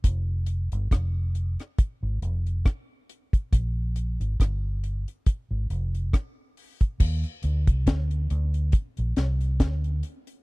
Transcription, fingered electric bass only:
X:1
M:4/4
L:1/16
Q:"Swing 16ths" 1/4=69
K:Bbmix
V:1 name="Fingered electric bass" clef=bass
F,,,3 G,,, F,,,3 z2 A,,, F,,,2 z4 | B,,,3 A,,, G,,,3 z2 A,,, F,,,2 z4 | E,, z D,, C,, D,,2 D,,2 z B,,, C,,2 D,,2 z2 |]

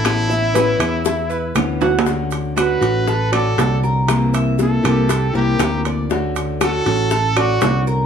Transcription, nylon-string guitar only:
X:1
M:4/4
L:1/8
Q:1/4=119
K:D
V:1 name="Nylon-string guitar"
[E,B,CE] [B,CE] [E,B,CE] [B,CE] z2 [E,B,CE] [B,CE] | [D,A,CF]2 [D,A,CF] [A,CF] z [A,CF] [D,A,CF]2 | [=C,E,_B,=CE]2 [E,B,CE] [E,B,CE] z [E,B,CE] [E,B,CE]2 | [D,A,CF]2 [D,A,CF] [A,CF] z [A,CF] [D,A,CF]2 |]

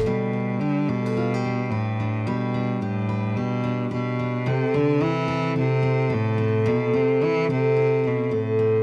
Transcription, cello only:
X:1
M:4/4
L:1/16
Q:"Swing 16ths" 1/4=109
K:G
V:1 name="Cello" clef=bass
B,,4 D,2 B,,6 A,,4 | B,,4 A,,4 B,,4 B,,4 | C,2 D,2 E,4 C,4 A,,4 | B,,2 C,2 E,2 C,4 B,,3/2 B,,/2 A,,4 |]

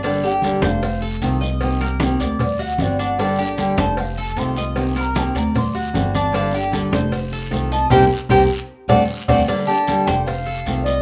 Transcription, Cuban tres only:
X:1
M:4/4
L:1/8
Q:1/4=152
K:Gm
V:1 name="Cuban tres"
D G2 c2 A2 e- | e B2 d2 ^F2 D | D G2 c2 A2 e- | e B2 d2 ^F2 D |
D G2 c2 A2 e | [GBc] z [GBc] z2 [Acd] z [Acd] | D G2 c2 A2 e |]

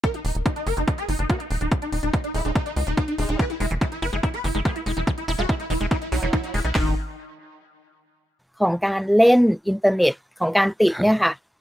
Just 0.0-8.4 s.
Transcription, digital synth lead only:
X:1
M:4/4
L:1/16
Q:1/4=143
K:Ebphr
V:1 name="Digital synth lead"
B E E z E E B E E A E E G E E E | z E E E E E F E E E E E E E E E | =B =E E z E E B E E B E E A E E E | z =E E G E E E E E E E E E E E E |
E2 z12 z2 |]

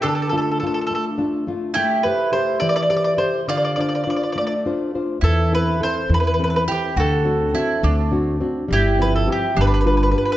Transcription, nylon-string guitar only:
X:1
M:6/8
L:1/8
Q:3/8=69
K:Ddor
V:1 name="Nylon-string guitar"
D, [A,DF] [A,DF] A, [A,DF] [A,DF] | A, [GAc] [GAc] E, [GAc] [GAc] | D, [DFc] [DFc] A, [DFc] [DFc] | E, [CEA] [CEA] E, [CEA] [CEA] |
D, [CD^F] [CDF] A, [CDF] [CDF] | G, [F,CG] [CFG] G, [FGB] [FGB] |]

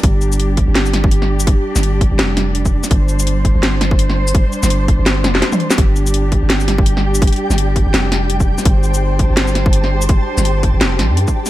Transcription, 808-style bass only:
X:1
M:4/4
L:1/16
Q:"Swing 16ths" 1/4=167
K:Cdor
V:1 name="808-style bass" clef=bass
G,,,6- G,,, G,,,8- G,,,- | G,,, z2 G,,,4 G,,,8- G,,, | G,,,6- G,,, G,,,8- G,,,- | G,,, z2 G,,,4 G,,,3 F,,,2 z4 |
G,,,6- G,,, G,,,8- G,,,- | G,,, z2 G,,,4 G,,, F,,,6- F,,, z | G,,,6- G,,, G,,,8- G,,,- | G,,, z2 G,,,4 G,,, F,,,2 B,,, G,,2 z3 |]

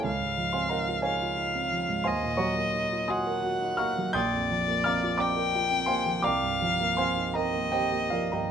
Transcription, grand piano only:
X:1
M:6/8
L:1/16
Q:3/8=58
K:Db
V:1 name="Grand piano"
[Adfa]3 [cfac'] [Begb]2 [Adfa]6 | [K:Bbmix] [cfac']2 [_d_gb_d']4 [eac'e']4 [fbd'f']2 | [gc'e'g']4 [fbd'f']2 [dgbd']4 [cfac']2 | [dgbd']4 [cfac']2 [Begb]2 [Gceg]2 [FBdf] [Begb] |]
V:2 name="Grand piano"
D,, A,, F, C E F E F E C F, A,, | [K:Bbmix] E,, B,, _G, B, E F _G B G E B, G, | B,,, F,, F, B, C F C B F C B, F, | C,, G,, F, B, C E C B, C B, F, G,, |]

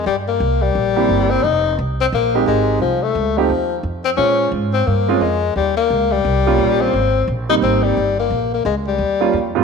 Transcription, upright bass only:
X:1
M:4/4
L:1/8
Q:"Swing" 1/4=175
K:Fm
V:1 name="Upright bass" clef=bass
G,,2 C,,2 B,,,2 G,,,2 | F,,,2 C,,2 B,,,2 A,,,2 | C,,2 D,,2 E,,2 F,,2 | B,,2 A,,2 G,,2 F,,2 |
E,,2 D,,2 C,,2 B,,,2 | A,,,2 B,,,2 A,,,2 G,,,2 | B,,,2 D,,2 E,,2 F,,2 |]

